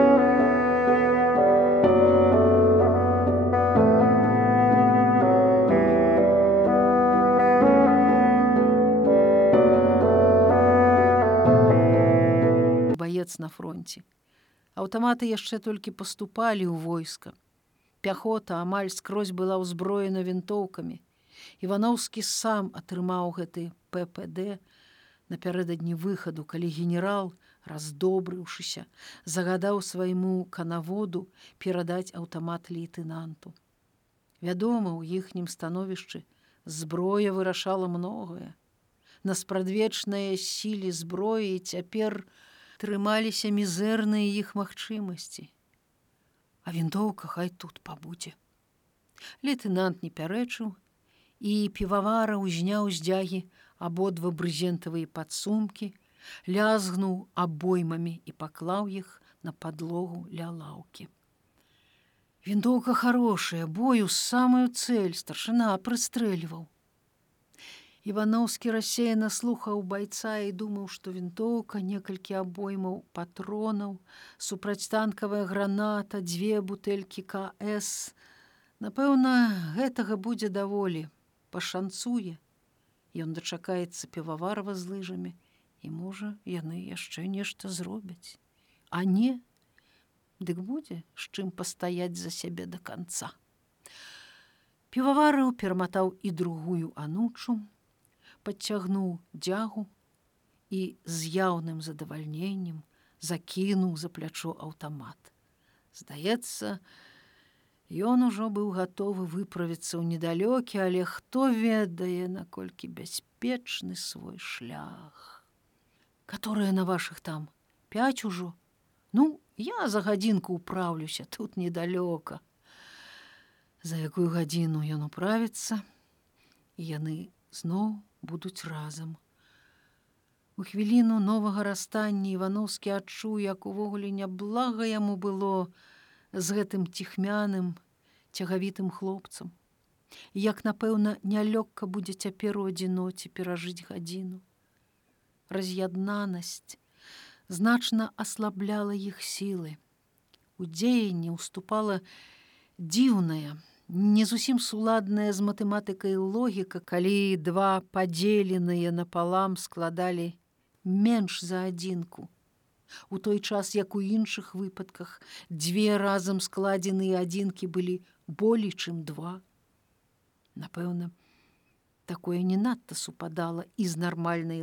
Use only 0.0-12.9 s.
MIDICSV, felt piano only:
0, 0, Header, 1, 2, 480
1, 0, Start_track
1, 0, Tempo, 480769
1, 1832, Time_signature, 4, 2, 24, 8
1, 12923, End_track
2, 0, Start_track
2, 0, Title_t, "Felt piano"
2, 0, Program_c, 0, 0
2, 0, Note_on_c, 0, 40, 57
2, 0, Note_on_c, 0, 52, 61
2, 0, Note_on_c, 0, 59, 88
2, 0, Note_on_c, 0, 69, 84
2, 0, Note_on_c, 0, 73, 94
2, 109, Control_c, 0, 64, 127
2, 358, Note_off_c, 0, 59, 0
2, 360, Note_off_c, 0, 69, 0
2, 363, Note_off_c, 0, 73, 0
2, 387, Note_on_c, 0, 59, 70
2, 389, Note_on_c, 0, 69, 65
2, 395, Note_on_c, 0, 76, 77
2, 834, Note_off_c, 0, 59, 0
2, 835, Note_off_c, 0, 69, 0
2, 838, Note_off_c, 0, 76, 0
2, 869, Note_on_c, 0, 59, 76
2, 873, Note_on_c, 0, 69, 73
2, 876, Note_on_c, 0, 71, 88
2, 1315, Note_off_c, 0, 59, 0
2, 1317, Note_off_c, 0, 69, 0
2, 1318, Note_off_c, 0, 71, 0
2, 1346, Note_on_c, 0, 59, 67
2, 1351, Note_on_c, 0, 69, 62
2, 1354, Note_on_c, 0, 73, 74
2, 1793, Note_off_c, 0, 59, 0
2, 1794, Note_off_c, 0, 40, 0
2, 1794, Note_off_c, 0, 52, 0
2, 1796, Note_off_c, 0, 69, 0
2, 1797, Note_off_c, 0, 73, 0
2, 1826, Note_on_c, 0, 59, 91
2, 1829, Note_on_c, 0, 66, 86
2, 1830, Note_on_c, 0, 30, 64
2, 1830, Note_on_c, 0, 42, 65
2, 1835, Note_on_c, 0, 74, 99
2, 1846, Control_c, 0, 64, 0
2, 2022, Control_c, 0, 64, 127
2, 2273, Note_off_c, 0, 59, 0
2, 2274, Note_off_c, 0, 66, 0
2, 2277, Note_off_c, 0, 74, 0
2, 2308, Note_on_c, 0, 59, 70
2, 2315, Note_on_c, 0, 66, 66
2, 2319, Note_on_c, 0, 74, 80
2, 2754, Note_off_c, 0, 59, 0
2, 2757, Note_off_c, 0, 66, 0
2, 2759, Note_off_c, 0, 74, 0
2, 2782, Note_on_c, 0, 59, 62
2, 2787, Note_on_c, 0, 66, 59
2, 2790, Note_on_c, 0, 74, 66
2, 3231, Note_off_c, 0, 59, 0
2, 3233, Note_off_c, 0, 66, 0
2, 3235, Note_off_c, 0, 74, 0
2, 3257, Note_on_c, 0, 59, 69
2, 3264, Note_on_c, 0, 66, 61
2, 3265, Note_on_c, 0, 74, 75
2, 3708, Note_off_c, 0, 59, 0
2, 3710, Note_off_c, 0, 30, 0
2, 3710, Note_off_c, 0, 42, 0
2, 3712, Note_off_c, 0, 66, 0
2, 3712, Note_off_c, 0, 74, 0
2, 3743, Note_on_c, 0, 57, 85
2, 3747, Note_on_c, 0, 33, 58
2, 3747, Note_on_c, 0, 60, 76
2, 3748, Note_on_c, 0, 45, 60
2, 3751, Note_on_c, 0, 71, 94
2, 3765, Control_c, 0, 64, 0
2, 3957, Control_c, 0, 64, 127
2, 4191, Note_off_c, 0, 57, 0
2, 4193, Note_off_c, 0, 60, 0
2, 4195, Note_off_c, 0, 71, 0
2, 4222, Note_on_c, 0, 57, 67
2, 4224, Note_on_c, 0, 48, 63
2, 4226, Note_on_c, 0, 71, 78
2, 4670, Note_off_c, 0, 57, 0
2, 4672, Note_off_c, 0, 48, 0
2, 4672, Note_off_c, 0, 71, 0
2, 4705, Note_on_c, 0, 57, 76
2, 4710, Note_on_c, 0, 48, 67
2, 4714, Note_on_c, 0, 71, 82
2, 5152, Note_off_c, 0, 57, 0
2, 5154, Note_off_c, 0, 48, 0
2, 5157, Note_off_c, 0, 71, 0
2, 5189, Note_on_c, 0, 57, 63
2, 5191, Note_on_c, 0, 60, 59
2, 5195, Note_on_c, 0, 71, 71
2, 5628, Note_off_c, 0, 33, 0
2, 5629, Note_off_c, 0, 45, 0
2, 5634, Note_off_c, 0, 57, 0
2, 5635, Note_off_c, 0, 60, 0
2, 5637, Note_off_c, 0, 71, 0
2, 5668, Note_on_c, 0, 55, 89
2, 5670, Note_on_c, 0, 64, 80
2, 5672, Note_on_c, 0, 40, 61
2, 5672, Note_on_c, 0, 52, 56
2, 5675, Note_on_c, 0, 71, 94
2, 5681, Control_c, 0, 64, 0
2, 5839, Control_c, 0, 64, 127
2, 6113, Note_off_c, 0, 55, 0
2, 6114, Note_off_c, 0, 64, 0
2, 6117, Note_off_c, 0, 71, 0
2, 6153, Note_on_c, 0, 55, 70
2, 6153, Note_on_c, 0, 64, 64
2, 6160, Note_on_c, 0, 71, 75
2, 6596, Note_off_c, 0, 55, 0
2, 6596, Note_off_c, 0, 64, 0
2, 6600, Note_off_c, 0, 71, 0
2, 6628, Note_on_c, 0, 55, 60
2, 6630, Note_on_c, 0, 64, 58
2, 6636, Note_on_c, 0, 71, 73
2, 7074, Note_off_c, 0, 55, 0
2, 7075, Note_off_c, 0, 64, 0
2, 7077, Note_off_c, 0, 71, 0
2, 7108, Note_on_c, 0, 55, 65
2, 7113, Note_on_c, 0, 64, 58
2, 7116, Note_on_c, 0, 71, 69
2, 7552, Note_off_c, 0, 40, 0
2, 7552, Note_off_c, 0, 52, 0
2, 7553, Note_off_c, 0, 55, 0
2, 7556, Note_off_c, 0, 64, 0
2, 7557, Note_off_c, 0, 71, 0
2, 7588, Note_on_c, 0, 57, 88
2, 7592, Note_on_c, 0, 52, 58
2, 7592, Note_on_c, 0, 61, 80
2, 7593, Note_on_c, 0, 40, 60
2, 7598, Note_on_c, 0, 70, 75
2, 7605, Control_c, 0, 64, 0
2, 7652, Note_off_c, 0, 70, 0
2, 7652, Note_on_c, 0, 71, 95
2, 7765, Control_c, 0, 64, 127
2, 8034, Note_off_c, 0, 57, 0
2, 8036, Note_off_c, 0, 61, 0
2, 8057, Note_off_c, 0, 71, 0
2, 8066, Note_on_c, 0, 57, 70
2, 8069, Note_on_c, 0, 61, 66
2, 8072, Note_on_c, 0, 71, 80
2, 8513, Note_off_c, 0, 57, 0
2, 8515, Note_off_c, 0, 61, 0
2, 8516, Note_off_c, 0, 71, 0
2, 8544, Note_on_c, 0, 57, 75
2, 8546, Note_on_c, 0, 61, 73
2, 8550, Note_on_c, 0, 71, 84
2, 8992, Note_off_c, 0, 57, 0
2, 8993, Note_off_c, 0, 61, 0
2, 8995, Note_off_c, 0, 71, 0
2, 9023, Note_on_c, 0, 57, 69
2, 9031, Note_on_c, 0, 61, 60
2, 9035, Note_on_c, 0, 71, 72
2, 9472, Note_off_c, 0, 57, 0
2, 9473, Note_off_c, 0, 40, 0
2, 9473, Note_off_c, 0, 52, 0
2, 9476, Note_off_c, 0, 61, 0
2, 9478, Note_off_c, 0, 71, 0
2, 9508, Note_on_c, 0, 59, 91
2, 9512, Note_on_c, 0, 30, 61
2, 9512, Note_on_c, 0, 42, 63
2, 9514, Note_on_c, 0, 66, 84
2, 9518, Note_on_c, 0, 74, 98
2, 9525, Control_c, 0, 64, 0
2, 9679, Control_c, 0, 64, 127
2, 9955, Note_off_c, 0, 59, 0
2, 9958, Note_off_c, 0, 66, 0
2, 9959, Note_off_c, 0, 74, 0
2, 9983, Note_on_c, 0, 59, 77
2, 9990, Note_on_c, 0, 66, 69
2, 9991, Note_on_c, 0, 71, 85
2, 10432, Note_off_c, 0, 59, 0
2, 10436, Note_off_c, 0, 66, 0
2, 10436, Note_off_c, 0, 71, 0
2, 10466, Note_on_c, 0, 59, 63
2, 10471, Note_on_c, 0, 66, 58
2, 10476, Note_on_c, 0, 74, 70
2, 10914, Note_off_c, 0, 59, 0
2, 10916, Note_off_c, 0, 66, 0
2, 10919, Note_off_c, 0, 74, 0
2, 10945, Note_on_c, 0, 59, 71
2, 10948, Note_on_c, 0, 66, 65
2, 10954, Note_on_c, 0, 76, 72
2, 11394, Note_off_c, 0, 30, 0
2, 11394, Note_off_c, 0, 42, 0
2, 11394, Note_off_c, 0, 59, 0
2, 11395, Note_off_c, 0, 66, 0
2, 11398, Note_off_c, 0, 76, 0
2, 11424, Note_on_c, 0, 47, 88
2, 11429, Note_on_c, 0, 45, 61
2, 11429, Note_on_c, 0, 69, 78
2, 11431, Note_on_c, 0, 33, 62
2, 11436, Note_on_c, 0, 72, 99
2, 11448, Control_c, 0, 64, 0
2, 11613, Control_c, 0, 64, 127
2, 11873, Note_off_c, 0, 47, 0
2, 11876, Note_off_c, 0, 69, 0
2, 11879, Note_off_c, 0, 72, 0
2, 11911, Note_on_c, 0, 47, 75
2, 11912, Note_on_c, 0, 69, 66
2, 11916, Note_on_c, 0, 72, 81
2, 12358, Note_off_c, 0, 47, 0
2, 12358, Note_off_c, 0, 69, 0
2, 12360, Note_off_c, 0, 72, 0
2, 12395, Note_on_c, 0, 59, 74
2, 12396, Note_on_c, 0, 69, 69
2, 12402, Note_on_c, 0, 71, 80
2, 12840, Note_off_c, 0, 59, 0
2, 12840, Note_off_c, 0, 69, 0
2, 12843, Note_off_c, 0, 71, 0
2, 12869, Note_on_c, 0, 59, 77
2, 12875, Note_on_c, 0, 69, 72
2, 12878, Note_on_c, 0, 71, 86
2, 12923, Note_off_c, 0, 33, 0
2, 12923, Note_off_c, 0, 45, 0
2, 12923, Note_off_c, 0, 59, 0
2, 12923, Note_off_c, 0, 69, 0
2, 12923, Note_off_c, 0, 71, 0
2, 12923, End_track
0, 0, End_of_file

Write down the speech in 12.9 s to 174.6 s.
баец на фронте. Аўтаматы яшчэ толькі паступалі ў войска пяхота амаль скрозь была ўзброена вінтоўкамі. Івановскі сам атрымаў гэты ППД напярэдадні выхаду, калі генерал, раздобрыўшыся, загадаў свайму канаводу перадаць аўтамат лейтенанту. Вядома, у іхнім становішчы зброя вырашала многае. На спрадвечныя сілі зброі цяпер трымаліся мізэрныя іх магчымасці а вінтоўка хай тут пабудзе. Лейтенант не пярэчыў і півавара ўзняў здзягі абодва брызентавыя падсумкі, лязгнуў абоймамі і паклаў іх на падлогу ля лаўкі. Вінтоўка хорошая, бою самую цэль старшына прыстрэльваў. Івановскі рассеяна слухаў байца і думаў, што вінтоўка некалькі абоймаў патронаў, супрацьтанкавая граната, дзве бутэлькі КС. Напэўна, гэтага будзе даволі, пашанцуе. Ён дачакаецца піваварва з лыжамі і можа, яны яшчэ нешта зробяць. А не, Дык будзе, з чым пастаяць за сябе да канца. Піваварыў пераматаў і другую анучу, падцягнуў дзягу і з яўным задавальненнем закінуў за плячо аўтамат. Здаецца, ён ужо быў гатовы выправіцца ў недалёкі, але хто ведае, наколькі бяспечны свой шлях. Каторыя на вашых там пяць ужо. Ну, я за гадзінку ўправлюся тут недалёка. За якую гадзіну ён управіцца, яны зноў будуць разам. У хвіліну новага расстання Івановскі адчуў, як увогуле няблага яму было з гэтым ціхмяным, цягавітым хлопцам. Як, напэўна, нялёгка будзе цяпер у адзіноце перажыць гадзіну. Раз'яднанасць значна аслабляла іх сілы. У дзеянні уступала дзіўная, не зусім суладная з матэматыкай логіка, калі два падзеленыя напалам складалі менш за адзінку. У той час, як у іншых выпадках дзве разам складзеныя адзінкі былі болей, чым два. Напэўна, такое не надта супадала і з нармальнай